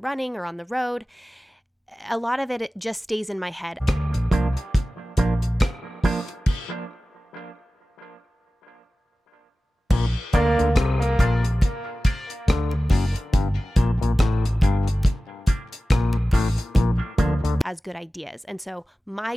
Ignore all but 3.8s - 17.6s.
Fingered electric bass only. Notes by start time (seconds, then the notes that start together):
3.89 D2
4.15 A#1
4.32 C2
5.18 A#1
9.91 A#1
10.34 D2
10.60 D2
11.19 A#1
12.49 D2
12.91 F#1
13.34 G1
13.77 A#1
14.02 A#1
14.20 A1
14.62 G1
15.91 A#1
16.33 A1
16.76 A#1
17.19 D2
17.44 D2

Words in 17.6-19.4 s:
as good ideas. And so, my